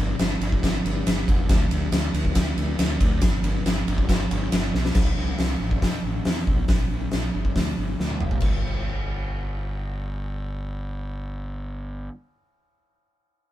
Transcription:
Already playing: fingered electric bass G1
0.19 fingered electric bass G1, snare, ride
0.40 fingered electric bass G1, ride
0.52 kick
0.63 fingered electric bass G1, kick, snare, ride
0.85 fingered electric bass G1, ride
1.06 fingered electric bass G1, snare, ride
1.28 fingered electric bass E1, kick, ride
1.49 fingered electric bass D2, kick, snare, ride
1.70 fingered electric bass D2, ride
1.92 fingered electric bass D2, snare, ride
2.13 fingered electric bass D2, ride
2.25 kick
2.35 fingered electric bass D2, kick, snare, ride
2.57 fingered electric bass D2, ride
2.79 fingered electric bass D2, snare, ride
3.01 fingered electric bass D2, kick, ride
3.21 fingered electric bass G1, kick, snare, ride
3.43 fingered electric bass G1, ride
3.65 fingered electric bass G1, snare, ride
3.87 fingered electric bass G1, ride
3.98 kick
4.09 fingered electric bass G1, kick, snare, ride
4.31 fingered electric bass G1, ride
4.52 fingered electric bass G1, snare, ride
4.73 fingered electric bass B1, snare
4.85 snare
4.95 fingered electric bass C2, kick, snare, crash
5.17 fingered electric bass C2
5.38 fingered electric bass C2, snare, open hi-hat
5.60 fingered electric bass A1
5.71 kick
5.82 fingered electric bass F2, kick, snare, open hi-hat
6.03 fingered electric bass A1
6.25 fingered electric bass E2, snare, open hi-hat
6.47 fingered electric bass B1, kick
6.68 fingered electric bass A#1, kick, snare, open hi-hat
6.91 fingered electric bass A#1
7.11 fingered electric bass A#1, snare, open hi-hat
7.34 fingered electric bass G1
7.45 kick
7.55 fingered electric bass D2, kick, snare, open hi-hat
7.78 fingered electric bass G1
8.00 fingered electric bass D2, snare
8.10 high tom
8.21 fingered electric bass F1, mid tom
8.31 floor tom
8.40 fingered electric bass G1, kick, crash

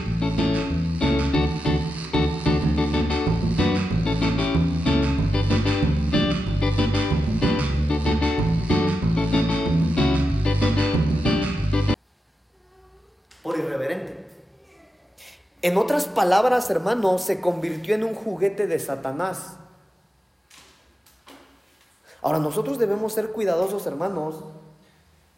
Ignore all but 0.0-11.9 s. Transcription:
0.06 fingered electric bass A1, high conga, long guiro
0.22 clean electric guitar C#4 E4 A4
0.38 clean electric guitar C#4 E4 A4, high conga, short guiro
0.54 short guiro
0.70 fingered electric bass E2, high conga, long guiro
1.01 fingered electric bass C#2, clean electric guitar C#4 E4 A4, high conga, short guiro
1.19 short guiro
1.33 fingered electric bass D2, clean electric guitar D4 F#4 A4, low conga, long guiro
1.65 fingered electric bass D2, clean electric guitar D4 F#4 A4, low conga, long guiro
2.13 fingered electric bass D2, clean electric guitar D4 F#4 A4, low conga, long guiro
2.46 fingered electric bass D2, clean electric guitar D4 F#4 A4, low conga, long guiro
2.62 fingered electric bass D2, low conga, long guiro
2.78 clean electric guitar D4 F#4 A4
2.93 clean electric guitar D4 F#4 A4, high conga, short guiro
3.10 clean electric guitar D4 F#4 A4, short guiro
3.26 fingered electric bass A1, low conga, long guiro
3.43 high conga
3.58 fingered electric bass F#2, clean electric guitar D4 F#4 B4, high conga, low conga, short guiro
3.75 short guiro
3.91 fingered electric bass A1, low conga, long guiro
4.06 clean electric guitar C#4 E4 A4
4.21 clean electric guitar C#4 E4 A4, high conga, short guiro
4.38 clean electric guitar C#4 E4 G4, short guiro
4.55 fingered electric bass E2, low conga, long guiro
4.86 fingered electric bass C#2, clean electric guitar C#4 E4 A4, high conga, short guiro
5.02 short guiro
5.18 fingered electric bass G1, low conga, long guiro
5.34 clean electric guitar D4 G4 B4
5.50 clean electric guitar D4 G4 B4, high conga, short guiro
5.65 clean electric guitar D4 G4 B4, short guiro
5.82 fingered electric bass D2, low conga, long guiro
6.13 fingered electric bass B1, clean electric guitar D4 G4 D5, high conga, low conga, short guiro
6.30 short guiro
6.46 fingered electric bass G1, low conga, long guiro
6.62 clean electric guitar D4 G4 B4
6.78 clean electric guitar D4 G4 B4, high conga, short guiro
6.94 clean electric guitar D4 G4 B4, short guiro
7.10 fingered electric bass D2, low conga, long guiro
7.27 fingered electric bass A1, high conga
7.42 fingered electric bass B1, clean electric guitar D4 G4 B4, high conga, low conga, short guiro
7.58 fingered electric bass C#2, short guiro
7.74 fingered electric bass D2, long guiro
7.90 clean electric guitar D4 F#4 A4
8.05 clean electric guitar D4 F#4 A4, high conga, short guiro
8.21 clean electric guitar D4 F#4 A4, short guiro
8.38 fingered electric bass A1, low conga, long guiro
8.70 fingered electric bass F#2, clean electric guitar D4 F#4 A4, high conga, low conga, short guiro
8.87 short guiro
9.02 fingered electric bass A1, low conga, long guiro
9.16 clean electric guitar C#4 E4 A4
9.33 clean electric guitar C#4 E4 A4, high conga, short guiro
9.49 clean electric guitar C#4 E4 A4, short guiro
9.66 fingered electric bass E2, low conga, long guiro
9.82 high conga
9.97 fingered electric bass C#2, clean electric guitar C#4 E4 F#4, high conga, low conga, short guiro
10.14 short guiro
10.30 fingered electric bass G1, long guiro
10.45 clean electric guitar D4 G4 B4
10.61 clean electric guitar D4 G4 B4, high conga, short guiro
10.77 clean electric guitar D4 G4 B4, short guiro
10.93 fingered electric bass D2, low conga, long guiro
11.10 high conga
11.25 fingered electric bass B1, clean electric guitar D4 G4 D5, high conga, low conga, short guiro
11.42 short guiro
11.58 fingered electric bass G1, long guiro
11.73 clean electric guitar D4 G4 B4
11.88 clean electric guitar D4 G4 B4, high conga, short guiro

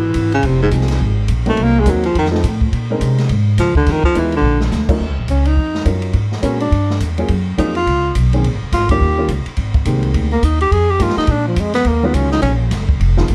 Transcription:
Already playing: upright bass G#1, baritone saxophone E3
0.14 upright bass G#1, kick, hi-hat pedal, ride
0.32 baritone saxophone C#3, ride
0.43 upright bass F1, baritone saxophone C3, kick, ride
0.63 baritone saxophone G#2
0.71 upright bass C2, grand piano F3 G#3 C4 D#4 G#4, kick, hi-hat pedal, ride
0.81 snare
0.88 snare, ride
1.00 upright bass G#1, kick
1.28 upright bass A#1, kick, hi-hat pedal, ride
1.46 grand piano F#3 A#3 C4 D#4 A#4, baritone saxophone A3, ride
1.57 upright bass C2, kick, ride
1.63 baritone saxophone A#3
1.80 baritone saxophone G#3
1.86 upright bass D#2, grand piano F#3 A#3 C4 D#4 A#4, baritone saxophone F#3, kick, hi-hat pedal, ride
2.04 baritone saxophone F3, ride
2.15 upright bass F2, baritone saxophone D#3, kick, ride
2.25 snare
2.31 grand piano F3 A3 C4 D#4 A4, snare
2.44 upright bass A2, kick, hi-hat pedal, ride
2.61 kick
2.72 upright bass A#2, kick, ride
2.90 grand piano G#3 C4 C#4 D#4 A#4
3.00 upright bass C3, kick, hi-hat pedal, ride
3.18 snare, ride
3.29 upright bass G#2, kick, ride
3.58 upright bass C#2, baritone saxophone F3, kick, snare, hi-hat pedal, ride
3.75 baritone saxophone D3, kick
3.86 upright bass F2, kick, snare, ride
3.91 baritone saxophone D#3
4.04 baritone saxophone F3, kick
4.14 upright bass D#2, grand piano G#3 B3 D#4 F4 B4, kick, hi-hat pedal, ride
4.19 baritone saxophone E3
4.32 ride
4.36 baritone saxophone D3
4.42 upright bass A#1
4.61 snare
4.71 upright bass D2, snare, hi-hat pedal
4.89 grand piano F#3 C#4 D#4 F4 A#4, kick, crash
5.00 upright bass D#2
5.09 upright bass C#2
5.19 upright bass A#1
5.28 upright bass C#2, tenor saxophone C#4, kick, hi-hat pedal, ride
5.45 tenor saxophone D#4, ride
5.57 upright bass F2, kick
5.75 snare
5.85 upright bass F#2, grand piano F#3 C#4 D#4 F4 A#4, kick, hi-hat pedal, ride
6.02 ride
6.13 upright bass G#2, kick, ride
6.32 snare
6.42 upright bass A#2, grand piano G#3 B3 C#4 F#4 A#4, tenor saxophone C#4, kick, hi-hat pedal, ride
6.60 tenor saxophone D4, ride
6.72 upright bass G2, kick, ride
6.90 snare
7.00 upright bass E2, kick, hi-hat pedal, ride
7.18 grand piano F#3 A#3 C#4 F4 G#4, ride
7.28 upright bass F#2, kick, ride
7.58 upright bass F2, grand piano F#3 A#3 C#4 F4 G#4, tenor saxophone D#4, kick, hi-hat pedal, ride
7.75 tenor saxophone F4, ride
7.86 upright bass C#2, kick, ride
8.15 upright bass B1, kick, hi-hat pedal, ride
8.33 grand piano D#3 A#3 C4 C#4 G#4, ride
8.43 upright bass A#1, kick, ride
8.54 upright bass G#1
8.63 upright bass F1
8.72 upright bass G#1, tenor saxophone F4, kick, snare, hi-hat pedal, ride
8.89 grand piano D#3 G3 A#3 C#4 F4, tenor saxophone G4, kick, ride
9.01 upright bass D#2, kick
9.17 grand piano D#3 G3 A#3 C#4 F4
9.28 upright bass C#2, kick, hi-hat pedal, ride
9.46 muted upright bass stroke, ride
9.57 upright bass G#1, kick, ride
9.74 kick, ride
9.85 upright bass C2, grand piano D#3 G#3 A#3 C4 G4, hi-hat pedal, ride
10.03 ride
10.14 upright bass D2, kick, ride
10.32 tenor saxophone A#3
10.42 upright bass D#2, tenor saxophone D#4, kick, hi-hat pedal, ride
10.61 tenor saxophone G4, ride
10.71 upright bass F2, tenor saxophone G#4, kick, ride
10.91 tenor saxophone G4
10.99 upright bass G2, grand piano F3 G#3 A#3 D#4 G4, tenor saxophone F4, kick, hi-hat pedal, ride
11.09 snare
11.17 tenor saxophone D#4, muted upright bass stroke, snare
11.27 upright bass A#2, tenor saxophone D4, kick, ride
11.47 tenor saxophone F3
11.56 upright bass F2, tenor saxophone G#3, kick, hi-hat pedal, ride
11.74 tenor saxophone B3, snare, ride
11.85 upright bass D#2, tenor saxophone A#3, kick, ride
12.03 grand piano D#3 F#3 G#3 C#4 F4, tenor saxophone B3
12.14 upright bass C#2, tenor saxophone C#4, kick, hi-hat pedal, ride
12.32 tenor saxophone D#4, snare
12.42 upright bass A#1, tenor saxophone C#4, kick, ride
12.71 upright bass F#1, kick, snare, hi-hat pedal, ride
12.89 kick
13.00 upright bass F1, kick, ride
13.17 grand piano D#3 F3 G#3 B3 F4, snare
13.28 upright bass G#1, kick, hi-hat pedal, ride

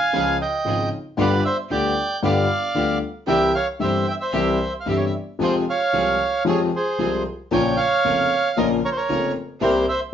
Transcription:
Already playing: bandoneon F5 G#5
0.13 grand piano C#2 C#3 F3 G#3 F4, string section C#4 F4 G#4
0.42 bandoneon D#5 G5
0.65 grand piano G#1 G#2 C#3 F3 G#3 F4, string section C#4 F4 G#4
1.17 grand piano G1 G2 D3 G3 B3 F4, string section B3 F4 G4, bandoneon B4 D5
1.45 bandoneon C5 E5
1.69 grand piano D2 D3 G3 B3 F4, string section B3 F4 G4, bandoneon D5 G5
2.23 grand piano G1 G2 D3 G3 B3 F4, string section B3 F4 G4, bandoneon D5 F5
2.75 grand piano D2 D3 G3 B3 F4, string section B3 F4 G4
3.26 grand piano C2 C3 E3 G3 E4, string section C4 E4 G4, bandoneon E5 G5
3.55 bandoneon C#5 F5
3.79 grand piano G1 G2 C3 E3 G3 E4, string section C4 E4 G4, bandoneon E5
3.84 bandoneon C5
4.07 bandoneon E5 G5
4.20 bandoneon C5 E5
4.32 grand piano C2 C3 E3 G3 E4, string section C4 E4 G4
4.80 bandoneon F5
4.86 grand piano G1 G2 C3 E3 G3 E4, string section C4 E4 G4, bandoneon E5
4.97 bandoneon C#5
5.06 bandoneon E5
5.39 grand piano F2 C3 F3 G#3 F4, string section C4 F4 G#4
5.44 bandoneon C5 G5
5.70 bandoneon C#5 F5
5.93 grand piano C2 C3 F3 G#3 F4, string section C4 F4 G#4
6.45 grand piano F2 C3 F3 G#3 F4, string section C4 F4 G#4, bandoneon G#4
6.49 bandoneon C#5
6.76 bandoneon G#4 C5
6.99 grand piano C2 C3 F3 G#3 F4, string section C4 F4 G#4
7.51 grand piano A#1 A#2 C#3 F3 A#3 F4, string section C#4 F4 A#4, bandoneon C#5 G5
7.77 bandoneon C#5 F5
8.04 grand piano F1 F2 C#3 F3 A#3 F4, string section C#4 F4 A#4
8.57 grand piano A#1 A#2 C#3 F3 A#3 F4, string section C#4 F4 A#4, bandoneon A#4 D#5
8.85 bandoneon A#4 C#5
8.92 bandoneon C5
8.97 bandoneon A#4 C#5
9.08 grand piano F1 F2 C#3 F3 A#3 F4, string section C#4 F4 A#4
9.60 grand piano C2 C3 G3 A#3 E4, string section C4 E4 A#4, bandoneon G4 C5
9.89 bandoneon C5 E5

